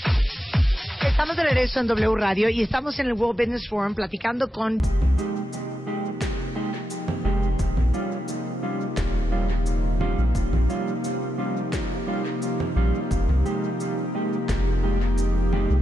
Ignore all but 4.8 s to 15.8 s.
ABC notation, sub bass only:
X:1
M:4/4
L:1/16
Q:1/4=87
K:Fm
V:1 name="Sub bass" clef=bass
F,,, C,, z12 F,,,2 | E,,, B,,, z6 E,,,6- E,,, B,,, | E,,, B,,, z12 B,,, z | F,,, C,, z6 F,,,6- F,,, C,, |]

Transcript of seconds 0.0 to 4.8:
Estamos de regreso en W Radio y estamos en el World Business Forum platicando con